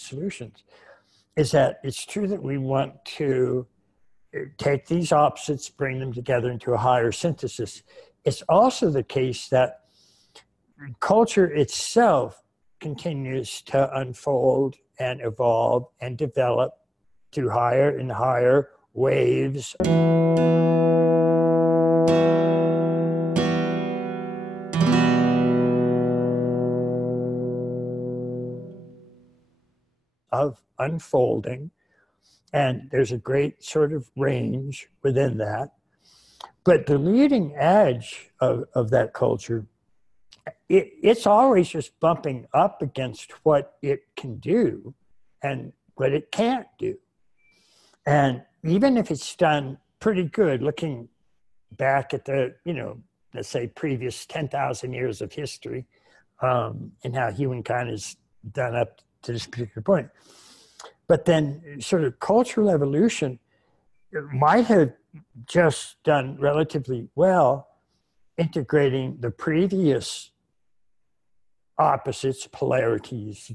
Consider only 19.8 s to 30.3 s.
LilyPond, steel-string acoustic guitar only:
\new Staff \with { instrumentName = "Steel-string acoustic guitar" } { \time 4/4 \key e \minor \tempo 4 = 44 e8 b4. <g b fis'>4 <g b fis'>4 | <e g b fis'>1 | }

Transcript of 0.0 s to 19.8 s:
solutions, is that it's true that we want to take these opposites, bring them together into a higher synthesis. It's also the case that culture itself continues to unfold and evolve and develop through higher and higher waves